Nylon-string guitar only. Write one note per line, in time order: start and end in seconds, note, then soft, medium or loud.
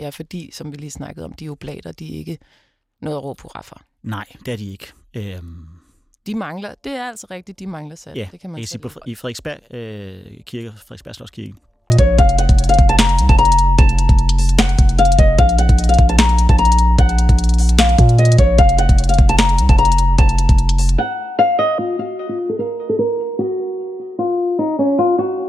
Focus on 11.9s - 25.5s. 11.99 12.17 C#5 medium
12.18 12.37 F5 loud
12.38 12.67 F#5 medium
12.69 12.88 F5 medium
12.89 12.98 A5 medium
13.29 13.38 A5 medium
13.39 13.76 A#5 medium
13.78 14.54 A5 loud
14.58 14.96 F#5 medium
14.99 15.17 F5 medium
15.19 15.37 D#5 medium
15.39 15.57 F5 loud
15.59 15.87 F#5 medium
15.89 16.08 F5 medium
16.09 16.18 A5 medium
16.19 16.47 A#5 medium
16.49 16.58 A5 medium
16.59 16.96 A#5 medium
16.99 17.75 F#5 medium
17.79 18.16 F5 medium
18.19 18.37 D#5 medium
18.39 18.57 C#5 medium
18.58 18.77 F5 loud
18.78 19.07 F#5 medium
19.09 19.28 F5 medium
19.29 19.38 A5 medium
19.39 19.67 A#5 medium
19.69 19.78 A5 medium
19.78 20.16 A#5 medium
20.18 20.94 A5 loud
20.98 21.36 F#5 medium
21.39 21.57 F5 medium
21.59 21.77 D#5 medium
21.79 21.97 F4 loud
21.99 22.27 F#4 medium
22.29 22.48 F4 medium
22.49 22.58 A4 medium
22.59 22.87 A#4 medium
22.89 22.98 A4 medium
22.99 23.36 A#4 medium
23.39 24.15 F#4 medium
24.19 24.56 F4 medium
24.59 24.77 D#4 medium
24.79 24.97 C#4 medium
24.98 25.17 F4 loud
25.18 25.47 F#4 medium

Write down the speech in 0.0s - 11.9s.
Ja, fordi, som vi lige snakkede om, de oblater, de er ikke noget at råbe hurra for. Nej, det er de ikke. Øhm, De mangler, det er altså rigtigt, de mangler salt. ja, det kan man jeg sige, på, i Frederiksberg øh, kirke, Frederiksberg